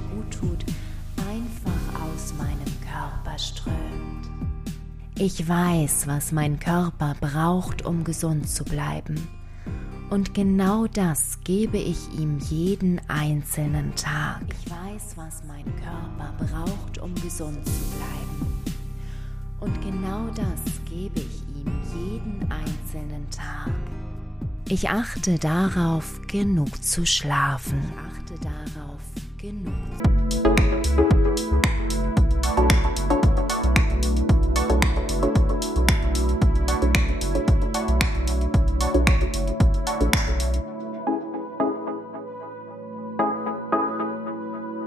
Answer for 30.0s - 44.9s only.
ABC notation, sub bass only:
X:1
M:4/4
L:1/16
Q:1/4=113
K:F#m
V:1 name="Sub bass" clef=bass
F,,,2 z F,,,2 z C,, z F,,, z2 C,, z F,,,2 z | B,,,2 z B,,,2 z F,,, z B,,, z2 B,,, z B,,,2 z | B,,,2 z B,,,2 z F,,, z B,,, z2 B,,, z B,,,2 z | B,,,2 z B,,,2 z F,,, z B,,, z2 B,,, z B,,,2 z |
B,,,2 z B,,,2 z F,,, z B,,, z2 A,,, z B,,,2 z | z16 | z16 |]